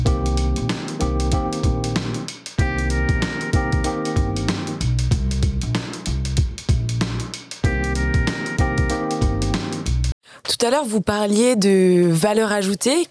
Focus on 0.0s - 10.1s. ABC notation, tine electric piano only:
X:1
M:4/4
L:1/8
Q:"Swing 16ths" 1/4=95
K:Cm
V:1 name="Tine electric piano"
[E,B,CG]3 [E,B,CG] [E,B,CG]3 z | [E,B,CG]3 [E,B,CG] [E,B,CG]3 z | z8 | [E,B,CG]3 [E,B,CG] [E,B,CG]3 z |]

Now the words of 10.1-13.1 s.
Tout à l'heure, vous parliez de valeur ajoutée.